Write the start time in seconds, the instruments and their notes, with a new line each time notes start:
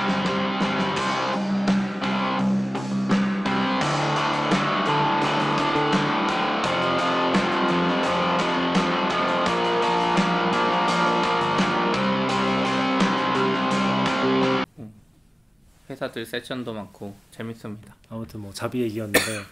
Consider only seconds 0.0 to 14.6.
Already playing: overdriven electric guitar C3 G3 C4
0.08 picked electric bass G1, snare
0.25 overdriven electric guitar C3 G3 C4, kick, snare
0.61 picked electric bass G1, overdriven electric guitar C3 G3 C4, snare
0.79 snare
0.96 picked electric bass C2, overdriven electric guitar C3 G3 C4, kick, crash
1.33 overdriven electric guitar C3 G3, open hi-hat
1.51 picked electric bass C2
1.67 overdriven electric guitar C3 G3, snare, open hi-hat
2.02 picked electric bass C2, overdriven electric guitar C3 G3 C4, kick, open hi-hat
2.38 picked electric bass C2, overdriven electric guitar C3 G3, open hi-hat
2.75 overdriven electric guitar C3 G3, open hi-hat
2.92 picked electric bass C2
3.09 overdriven electric guitar C3 G3, snare, open hi-hat
3.45 picked electric bass C2, overdriven electric guitar C3 G3 C4, kick, open hi-hat
3.81 overdriven electric guitar D2 A2 D3, picked electric bass D2, kick, crash
3.99 closed hi-hat
4.16 overdriven electric guitar D2 A2 D3, closed hi-hat
4.33 closed hi-hat
4.51 picked electric bass D2, overdriven electric guitar D2 A2 D3, snare, closed hi-hat
4.86 overdriven electric guitar D2 A2 D3, picked electric bass D3, closed hi-hat
5.22 picked electric bass D2, overdriven electric guitar D2 A2 D3, closed hi-hat
5.40 picked electric bass D2, closed hi-hat
5.58 overdriven electric guitar D2 A2 D3, kick, closed hi-hat
5.75 picked electric bass D3, closed hi-hat
5.93 overdriven electric guitar D2 A2 D3, snare, closed hi-hat
6.29 overdriven electric guitar D2 A2 D3, kick, closed hi-hat
6.64 picked electric bass F1, overdriven electric guitar F2 C3 F3, kick, closed hi-hat
6.82 closed hi-hat
6.99 overdriven electric guitar F2 C3 F3, closed hi-hat
7.34 picked electric bass F1, overdriven electric guitar F2 C3 F3, snare, closed hi-hat
7.52 closed hi-hat
7.68 picked electric bass F2, overdriven electric guitar F2 C3 F3, closed hi-hat
7.88 snare
8.03 picked electric bass F1, overdriven electric guitar F2 C3 F3, closed hi-hat
8.22 picked electric bass F1
8.39 overdriven electric guitar F2 C3 F3, kick, closed hi-hat
8.56 picked electric bass F2
8.75 overdriven electric guitar F2 C3 F3, snare, closed hi-hat
9.10 overdriven electric guitar F2 C3 F3, kick, closed hi-hat
9.28 closed hi-hat
9.46 picked electric bass A#1, overdriven electric guitar A#2 F3 A#3, kick, closed hi-hat
9.64 closed hi-hat
9.82 overdriven electric guitar A#2 F3 A#3, closed hi-hat
10.00 closed hi-hat
10.16 picked electric bass A#1, overdriven electric guitar A#2 F3 A#3, snare, closed hi-hat
10.52 overdriven electric guitar A#2 F3 A#3, picked electric bass A#2, closed hi-hat
10.71 snare
10.87 picked electric bass A#1, overdriven electric guitar A#2 F3 A#3, closed hi-hat
11.05 picked electric bass A#1, closed hi-hat
11.23 overdriven electric guitar A#2 F3 A#3, kick, closed hi-hat
11.39 picked electric bass G1, closed hi-hat
11.58 overdriven electric guitar A#2 F3 A#3, snare, closed hi-hat
11.93 picked electric bass C2, overdriven electric guitar C3 G3 C4, kick, closed hi-hat
12.29 overdriven electric guitar C3 G3 C4, closed hi-hat
12.47 closed hi-hat
12.64 overdriven electric guitar C3 G3 C4, closed hi-hat
12.99 picked electric bass C2, overdriven electric guitar C3 G3 C4, snare, closed hi-hat
13.18 closed hi-hat
13.35 overdriven electric guitar C3 G3 C4, picked electric bass C3, closed hi-hat
13.54 snare
13.70 picked electric bass C2, overdriven electric guitar C3 G3 C4, closed hi-hat
13.87 picked electric bass C2
14.06 overdriven electric guitar C3 G3 C4, kick, closed hi-hat
14.23 picked electric bass C3
14.41 overdriven electric guitar C3 G3 C4, snare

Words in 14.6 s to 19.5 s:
음. 회사들 세션도 많고 재밌습니다. 아무튼 뭐 자비 얘기였는데